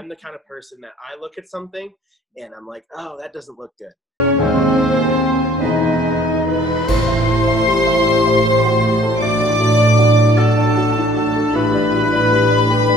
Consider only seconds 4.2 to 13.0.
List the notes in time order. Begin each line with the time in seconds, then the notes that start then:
Already playing: E1 E2 G#3 C#4 G#4 C#5 G#5
4.38 D#2 G#3 C4 G#4 C5 D#5 G#5
5.60 E1 E2 B3 D#4 G#4 B4 D#5 G#5
5.64 B4
6.47 B4 B5
6.86 A1 A2 G3 E4 G4 C5 C6, concert bass drum, crash
7.08 E5
7.28 A3
7.47 E5
7.67 G4
7.87 E5
8.06 G4
8.27 E5
8.45 G4
8.65 F#4
8.83 G4
9.03 A4
9.20 A2 F#3 D4 F#4 D5 D6
9.40 D5
9.59 A3 F#4
9.79 D5
9.98 E4 F#4
10.17 D5
10.36 D4 F#4 A4 A5
10.58 D5
10.77 F#4
10.97 E4
11.16 F#4 A4 A5
11.36 A4
11.53 A1 A2 G3 E4 G4 B4 B5
11.74 D5
11.93 G3 F#4
12.13 D5
12.31 G4
12.51 D5
12.68 D4 G4
12.89 D5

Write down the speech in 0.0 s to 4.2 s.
I'm the kind of person that I look at something and I'm like, oh, that doesn't look good,